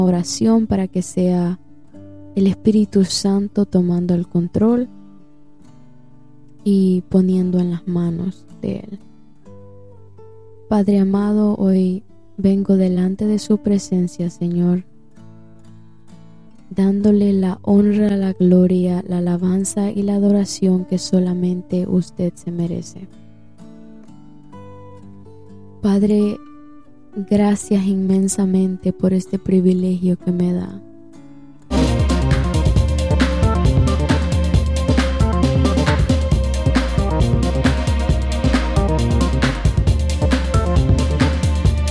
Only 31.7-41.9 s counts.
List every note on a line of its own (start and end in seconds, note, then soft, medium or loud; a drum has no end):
31.70 31.95 C2 medium
31.70 32.72 A#3 medium
31.70 32.73 D#4 medium
31.70 39.83 C5 medium
31.70 snare medium
31.70 closed hi-hat medium
31.77 31.86 D#3 loud
31.77 snare loud
31.77 closed hi-hat medium
31.77 closed hi-hat soft
31.82 snare loud
31.82 closed hi-hat medium
31.87 31.98 A#2 loud
31.87 closed hi-hat medium
31.87 closed hi-hat soft
31.99 32.28 C2 medium
31.99 closed hi-hat soft
32.09 32.20 F3 loud
32.09 snare medium
32.09 closed hi-hat medium
32.22 32.31 C3 medium
32.22 closed hi-hat soft
32.31 32.49 C2 medium
32.31 32.43 C3 loud
32.31 kick loud
32.31 clap loud
32.31 closed hi-hat medium
32.31 closed hi-hat soft
32.44 32.53 F3 loud
32.44 closed hi-hat soft
32.54 32.71 C2 medium
32.54 32.61 D#3 medium
32.54 closed hi-hat medium
32.65 kick medium
32.65 closed hi-hat medium
32.65 closed hi-hat soft
32.76 33.06 D2 loud
32.76 36.28 F3 medium
32.76 34.52 D4 medium
32.76 kick loud
32.76 closed hi-hat medium
32.76 closed hi-hat soft
32.88 closed hi-hat soft
32.98 closed hi-hat medium
33.10 33.39 C2 medium
33.10 33.14 D3 loud
33.10 closed hi-hat soft
33.20 snare loud
33.20 clap loud
33.20 closed hi-hat loud
33.20 closed hi-hat soft
33.32 closed hi-hat soft
33.42 33.72 D2 medium
33.42 33.54 A3 loud
33.42 kick medium
33.42 closed hi-hat medium
33.55 33.64 F3 loud
33.55 closed hi-hat soft
33.65 33.86 C3 loud
33.65 kick loud
33.65 closed hi-hat soft
33.65 closed hi-hat loud
33.77 34.06 D2 medium
33.77 kick loud
33.87 33.95 G3 medium
33.87 snare medium
33.87 closed hi-hat medium
33.99 34.05 D3 medium
33.99 closed hi-hat soft
34.09 34.27 D2 medium
34.09 34.17 D3 loud
34.09 snare loud
34.09 clap loud
34.09 closed hi-hat medium
34.09 closed hi-hat soft
34.22 snare soft
34.22 closed hi-hat soft
34.32 34.49 D2 medium
34.32 closed hi-hat medium
34.44 closed hi-hat soft
34.54 34.83 D2 loud
34.54 36.30 C4 medium
34.54 kick loud
34.54 closed hi-hat medium
34.54 closed hi-hat soft
34.66 closed hi-hat soft
34.76 closed hi-hat medium
34.88 35.17 C2 medium
34.88 34.92 D3 loud
34.88 snare medium
34.88 closed hi-hat soft
34.98 snare loud
34.98 clap loud
34.98 closed hi-hat soft
34.98 closed hi-hat loud
35.20 35.50 D2 medium
35.20 35.32 A3 loud
35.20 kick loud
35.20 closed hi-hat medium
35.33 35.42 F3 loud
35.33 closed hi-hat soft
35.43 35.64 C3 loud
35.43 snare loud
35.43 closed hi-hat soft
35.43 closed hi-hat medium
35.55 35.83 D2 loud
35.65 35.72 G3 medium
35.65 snare loud
35.65 closed hi-hat medium
35.77 35.83 D3 medium
35.77 snare loud
35.77 closed hi-hat soft
35.77 closed hi-hat medium
35.87 36.05 D2 medium
35.87 35.94 D3 loud
35.87 clap loud
35.87 closed hi-hat soft
35.99 kick medium
35.99 closed hi-hat medium
35.99 closed hi-hat soft
36.09 36.27 D2 medium
36.09 snare loud
36.09 closed hi-hat medium
36.21 closed hi-hat soft
36.31 36.61 C2 loud
36.31 39.84 A#3 medium
36.31 39.84 D#4 medium
36.31 kick loud
36.31 closed hi-hat medium
36.31 closed hi-hat soft
36.44 closed hi-hat soft
36.54 closed hi-hat medium
36.66 36.94 A#1 medium
36.66 36.70 C3 loud
36.66 closed hi-hat soft
36.76 snare loud
36.76 clap loud
36.76 closed hi-hat soft
36.76 closed hi-hat medium
36.88 closed hi-hat soft
36.98 37.28 C2 medium
36.98 37.09 G3 loud
36.98 kick loud
36.98 closed hi-hat medium
37.11 37.20 D#3 loud
37.11 closed hi-hat soft
37.20 37.42 A#2 loud
37.20 kick loud
37.20 closed hi-hat soft
37.20 closed hi-hat medium
37.33 37.61 C2 medium
37.33 kick medium
37.43 37.50 F3 medium
37.43 snare medium
37.43 closed hi-hat medium
37.55 37.61 C3 medium
37.55 closed hi-hat soft
37.65 37.82 C2 medium
37.65 37.72 C3 loud
37.65 snare loud
37.65 clap loud
37.65 closed hi-hat soft
37.65 closed hi-hat medium
37.77 snare soft
37.77 closed hi-hat soft
37.87 38.04 C2 loud
37.87 closed hi-hat medium
37.99 closed hi-hat soft
38.09 38.39 C2 loud
38.09 kick loud
38.09 closed hi-hat soft
38.09 closed hi-hat medium
38.22 closed hi-hat soft
38.32 closed hi-hat medium
38.44 38.72 A#1 medium
38.44 38.48 C3 loud
38.44 snare medium
38.44 closed hi-hat soft
38.54 snare loud
38.54 clap loud
38.54 closed hi-hat medium
38.54 closed hi-hat soft
38.76 39.06 C2 medium
38.76 38.87 G3 loud
38.76 kick medium
38.76 closed hi-hat medium
38.88 38.97 D#3 loud
38.88 closed hi-hat soft
38.98 39.20 A#2 loud
38.98 closed hi-hat soft
38.98 closed hi-hat medium
39.10 39.44 C2 loud
39.10 closed hi-hat soft
39.20 39.28 F3 medium
39.20 snare medium
39.20 closed hi-hat medium
39.33 39.39 C3 medium
39.33 closed hi-hat soft
39.42 39.67 G1 medium
39.42 39.50 C3 loud
39.42 snare loud
39.42 clap loud
39.42 closed hi-hat soft
39.42 closed hi-hat medium
39.55 closed hi-hat soft
39.65 39.82 C2 medium
39.65 kick loud
39.65 closed hi-hat medium
39.77 kick loud
39.77 closed hi-hat soft
39.87 40.17 D2 loud
39.87 41.91 F3 medium
39.87 41.91 D4 medium
39.87 41.63 C5 medium
39.87 kick loud
39.87 closed hi-hat medium
39.87 closed hi-hat soft
39.99 closed hi-hat soft
40.10 closed hi-hat medium
40.10 ride medium
40.22 40.50 C2 medium
40.22 40.25 D3 loud
40.22 closed hi-hat soft
40.32 snare loud
40.32 clap loud
40.32 closed hi-hat soft
40.32 closed hi-hat medium
40.44 closed hi-hat soft
40.54 40.84 D2 medium
40.54 40.65 A3 loud
40.54 kick medium
40.54 closed hi-hat medium
40.54 ride medium
40.66 40.75 F3 loud
40.66 closed hi-hat soft
40.76 40.97 C3 loud
40.76 kick loud
40.76 closed hi-hat soft
40.76 closed hi-hat medium
40.89 41.17 D2 loud
40.89 kick loud
40.98 41.03 D3 medium
40.98 snare medium
40.98 closed hi-hat medium
40.98 ride medium
41.10 41.17 D3 medium
41.10 closed hi-hat soft
41.21 41.38 D2 medium
41.21 41.28 D3 loud
41.21 snare loud
41.21 clap loud
41.21 closed hi-hat soft
41.21 closed hi-hat medium
41.33 snare soft
41.33 closed hi-hat soft
41.43 41.60 D2 medium
41.43 closed hi-hat medium
41.43 ride medium
41.55 closed hi-hat soft
41.65 41.91 D2 loud
41.65 41.91 D5 medium
41.65 kick loud
41.65 closed hi-hat medium
41.65 closed hi-hat soft
41.78 closed hi-hat soft
41.88 closed hi-hat medium
41.88 ride medium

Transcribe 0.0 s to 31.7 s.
oración para que sea el Espíritu Santo tomando el control y poniendo en las manos de Él. Padre amado, hoy vengo delante de su presencia, Señor, dándole la honra, la gloria, la alabanza y la adoración que solamente usted se merece. Padre, gracias inmensamente por este privilegio que me da